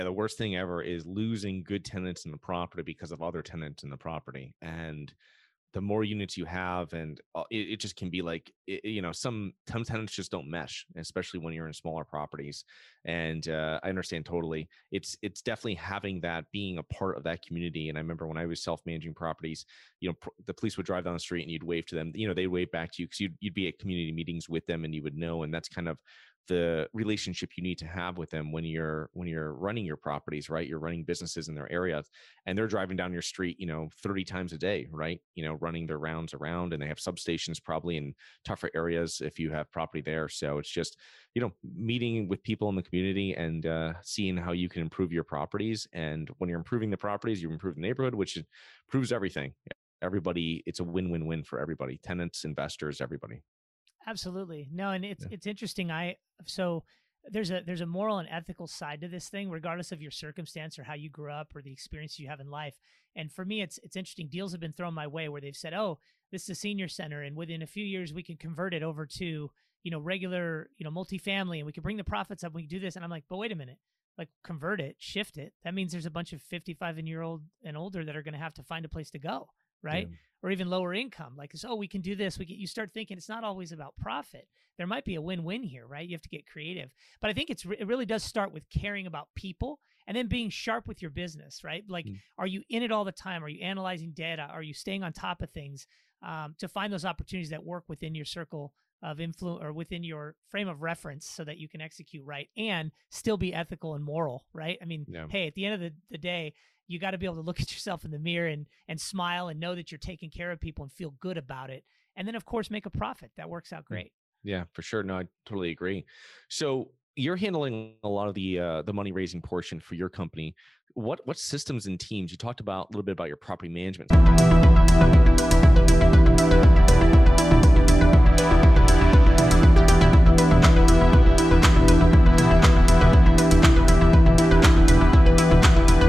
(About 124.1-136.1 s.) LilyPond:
<<
  \new Staff \with { instrumentName = "Ambient pad" } { \time 4/4 \key e \minor \tempo 4 = 120 << { e''1 | d''1~ | d''1 | e''1~ |
e''1 | b'1 | } \\ { <d' g'>1~ | <d' g'>1~ | <d' g'>1~ | <d' g'>1~ |
<d' g'>1~ | <d' g'>1 | } >> }
  \new Staff \with { instrumentName = "Synth arpeggio sound" } { \time 4/4 \key e \minor e'16 b'16 e'16 e'16 b'16 e'16 e'16 b'16 e'16 e'16 b'16 e'16 e'16 b'16 e'16 e'16 | b'16 e'16 e'16 b'16 e'16 e'16 b'16 e'16 e'16 b'16 e'16 e'16 b'16 e'16 e'16 b'16 | e'16 e'16 b'16 e'16 e'16 b'16 e'16 e'16 b'16 e'16 e'16 e'16 b'16 g'16 g'16 e'16 | e'16 e'16 b'16 e'16 e'16 b'16 e'16 e'16 b'16 e'16 e'16 b'16 e'16 e'16 b'16 e'16 |
e'16 b'16 e'16 e'16 b'16 e'16 e'16 b'16 e'16 e'16 b'16 e'16 e'16 b'16 e'16 e'16 | b'16 e'16 e'16 b'16 e'16 e'16 b'16 e'16 e'16 b'16 e'16 e'16 b'16 e'16 e'16 b'16 | }
  \new Staff \with { instrumentName = "Analog synth pad" } { \time 4/4 \key e \minor <e b e'>8. <e b e'>8. <e b e'>2~ <e b e'>8 | <e b e'>8. <e b e'>8. <e b e'>2~ <e b e'>8 | <e b e'>8. <e b e'>8. <e b e'>2~ <e b e'>8 | <e b e'>8. <e b e'>8. <e b e'>2~ <e b e'>8 |
<e b e'>8. <e b e'>8. <e b e'>2~ <e b e'>8 | <e b e'>8. <e b e'>8. <e b e'>2~ <e b e'>8 | }
  \new Staff \with { instrumentName = "Analog synth bass" } { \clef bass \time 4/4 \key e \minor r16 e,,16 r16 e,,16 r16 d,,16 e,,16 e,,16 r16 e,,16 r16 e,,16 r16 e,,16 e,,16 e,,16 | r16 e,,16 r16 e,,16 r16 d,,16 e,,16 e,,16 r16 e,,16 r16 e,,16 r16 e,,16 e,,16 e,,16 | r16 e,,16 r16 e,,16 r16 d,,16 e,,16 e,,16 r16 e,,16 r16 e,,16 r16 e,,16 e,,16 e,,16 | r16 e,,16 r16 e,,16 r16 d,,16 e,,16 e,,16 r16 e,,16 r16 e,,16 r16 e,,16 e,,16 e,,16 |
r16 e,,16 r16 e,,16 r16 d,,16 e,,16 e,,16 r16 e,,16 r16 e,,16 r16 e,,16 e,,16 e,,16 | r16 e,,16 r16 e,,16 r16 d,,16 e,,16 e,,16 r16 e,,16 r16 e,,16 r16 e,,16 e,,16 e,,16 | }
  \new DrumStaff \with { instrumentName = "Drums" } \drummode { \time 4/4 bd8 <hho toml>8 bd8 hho16 toml16 bd8 hho16 hho16 <bd toml>8 hho8 | bd16 toml16 hho8 bd8 <hho toml>8 bd8 hho16 toml16 <hho bd>8 hho8 | <bd toml>8 hho8 bd16 toml16 hho8 bd8 <hho toml>16 hho16 bd8 hho16 toml16 | bd8 hho16 toml16 <hc bd>8 hho8 <bd toml>8 hho8 <hc hho bd>16 toml16 hho8 |
bd8 <hho toml>8 <hc bd>8 hho16 toml16 bd8 hho16 hho16 <hc bd toml>8 hho8 | bd16 toml16 hho8 <hc bd>8 <hho toml>8 bd8 hho16 toml16 <hc hho bd>8 hho8 | }
>>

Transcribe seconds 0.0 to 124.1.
The worst thing ever is losing good tenants in the property because of other tenants in the property. And the more units you have and uh, it, it just can be like it, you know some some tenants just don't mesh especially when you're in smaller properties and uh, i understand totally. It's it's definitely having that being a part of that community and i remember when i was self-managing properties you know pr- the police would drive down the street and you'd wave to them you know they'd wave back to you because you'd, you'd be at community meetings with them and you would know and that's kind of the relationship you need to have with them when you're when you're running your properties right? You're running businesses in their areas and they're driving down your street you know 30 times a day right? You know running their rounds around and they have substations probably in tougher areas if you have property there. So it's just you know meeting with people in the community and uh, seeing how you can improve your properties. And when you're improving the properties you improve the neighborhood which proves everything. Everybody it's a win-win-win for everybody tenants investors everybody Absolutely. No, and it's yeah. it's interesting. I so there's a there's a moral and ethical side to this thing regardless of your circumstance or how you grew up or the experience you have in life and for me it's it's interesting deals have been thrown my way where they've said oh this is a senior center and within a few years we can convert it over to you know regular you know multifamily and we can bring the profits up we can do this and i'm like but wait a minute like convert it shift it that means there's a bunch of 55 and year old and older that are going to have to find a place to go right? Yeah. Or even lower income. Like, oh, we can do this. We get you start thinking it's not always about profit. There might be a win-win here, right? You have to get creative. But I think it's it really does start with caring about people and then being sharp with your business, right? Like, mm. are you in it all the time? Are you analyzing data? Are you staying on top of things um, to find those opportunities that work within your circle of influence or within your frame of reference so that you can execute right and still be ethical and moral, right? I mean, yeah. hey, at the end of the, the day, you got to be able to look at yourself in the mirror and and smile and know that you're taking care of people and feel good about it and then of course make a profit that works out mm. great yeah for sure no i totally agree so you're handling a lot of the uh, the money raising portion for your company. What what systems and teams you talked about a little bit about your property management